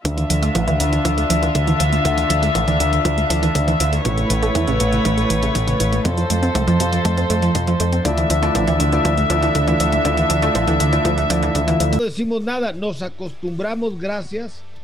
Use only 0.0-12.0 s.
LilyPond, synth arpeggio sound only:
\new Staff \with { instrumentName = "Synth arpeggio sound" } { \clef bass \time 4/4 \key d \dorian \tempo 4 = 120 d16 e16 f16 a16 f16 e16 d16 e16 f16 a16 f16 e16 d16 e16 f16 a16 | d16 e16 f16 a16 f16 e16 d16 e16 f16 a16 f16 e16 d16 e16 f16 a16 | b,16 cis16 e16 a16 e16 cis16 b,16 cis16 e16 a16 e16 cis16 b,16 cis16 e16 a16 | c16 f16 a16 c'16 a16 f16 c16 f16 a16 c'16 a16 f16 c16 f16 a16 c'16 |
d16 e16 f16 a16 f16 e16 d16 e16 f16 a16 f16 e16 d16 e16 f16 a16 | d16 e16 f16 a16 f16 e16 d16 e16 f16 a16 f16 e16 d16 e16 f16 a16 | }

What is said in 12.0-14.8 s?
decimos nada, nos acostumbramos gracias